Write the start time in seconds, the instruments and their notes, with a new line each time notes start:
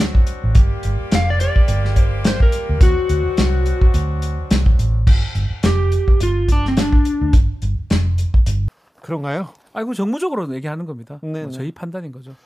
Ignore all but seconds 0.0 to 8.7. Already playing: fingered electric bass D2, horn section F#3 C4 D4 F#4
0.15 kick
0.27 closed hi-hat
0.44 fingered electric bass A1
0.55 fingered electric bass G1, horn section G3 A#3 F4 G4, kick, closed hi-hat
0.83 fingered electric bass G1, closed hi-hat
1.12 fingered electric bass F1, electric slide guitar F5, snare, closed hi-hat
1.30 electric slide guitar D5
1.40 electric slide guitar D5, closed hi-hat
1.56 muted fingered electric bass stroke, kick
1.68 fingered electric bass G1, closed hi-hat
1.85 snare
1.96 kick, closed hi-hat
2.01 electric slide guitar C5
2.25 electric slide guitar C5, snare, closed hi-hat
2.40 electric slide guitar A#4, kick
2.52 closed hi-hat
2.69 fingered electric bass D2
2.80 fingered electric bass D2, horn section F#3 C4 D4 F#4, electric slide guitar F#4, kick, closed hi-hat
3.09 fingered electric bass D2, closed hi-hat
3.26 muted fingered electric bass stroke
3.37 fingered electric bass C2, snare, closed hi-hat
3.66 closed hi-hat
3.81 muted fingered electric bass stroke, kick
3.94 fingered electric bass D2, closed hi-hat
4.22 closed hi-hat
4.51 fingered electric bass C2, snare, closed hi-hat
4.66 kick
4.79 fingered electric bass A1, closed hi-hat
5.07 fingered electric bass G1, kick, crash
5.35 fingered electric bass G1, closed hi-hat
5.50 muted fingered electric bass stroke
5.63 fingered electric bass F1, electric slide guitar G4, snare, closed hi-hat
5.92 closed hi-hat
6.08 muted fingered electric bass stroke, kick
6.20 fingered electric bass G1, electric slide guitar F4, closed hi-hat
6.48 electric slide guitar D4, kick, closed hi-hat
6.65 electric slide guitar C4, snare
6.77 snare, closed hi-hat
6.81 electric slide guitar D4
6.92 kick
7.05 closed hi-hat
7.21 fingered electric bass D2
7.33 fingered electric bass G1, kick, closed hi-hat
7.62 fingered electric bass G1, closed hi-hat
7.79 muted fingered electric bass stroke
7.90 fingered electric bass F1, snare, closed hi-hat
8.18 closed hi-hat
8.34 muted fingered electric bass stroke, kick
8.46 fingered electric bass G1, closed hi-hat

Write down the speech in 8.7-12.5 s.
그런가요? 아이고 정무적으로 얘기하는 겁니다. 네, 뭐 네. 저희 판단인 거죠.